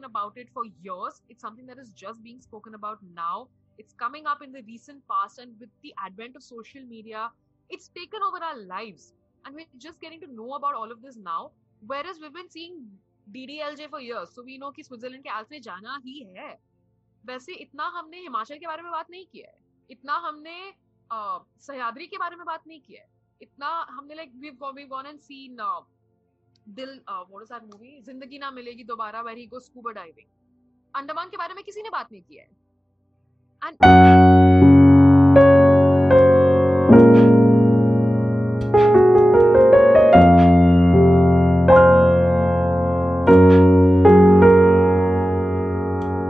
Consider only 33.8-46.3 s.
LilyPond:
<<
  \new Staff \with { instrumentName = "Grand piano" } { \time 4/4 \key f \phrygian \tempo 4 = 77 ges''2 des''4 c''4 | bes'2~ bes'16 aes'16 ges'16 aes'16 bes'16 c''16 des''16 ees''16 | f''2 <c'' aes'' c''' f'''>2 | bes'4 aes'8 bes'2 r8 | }
  \new Staff \with { instrumentName = "Grand piano" } { \clef bass \time 4/4 \key f \phrygian ges,4 des2. | <bes, aes des' f'>1 | f,4 c2. | ges,4 ges2. | }
>>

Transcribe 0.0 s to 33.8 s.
about it for years. It's something that is just being spoken about now. It's coming up in the recent past and with the advent of social media, it's taken over our lives and we're just getting to know about all of this now whereas we've been seeing DDLJ for years so we know कि Switzerland के Alps में जाना ही है वैसे इतना हमने हिमाचल के बारे में बात नहीं किया है इतना हमने सह्याद्री के बारे में बात नहीं किया है इतना हमने like we we gone and scene Dil what is our movie Zindagi Na Milegi, Dobara where he go scuba diving Andaman के बारे में किसी ने बात नहीं किया है। एंड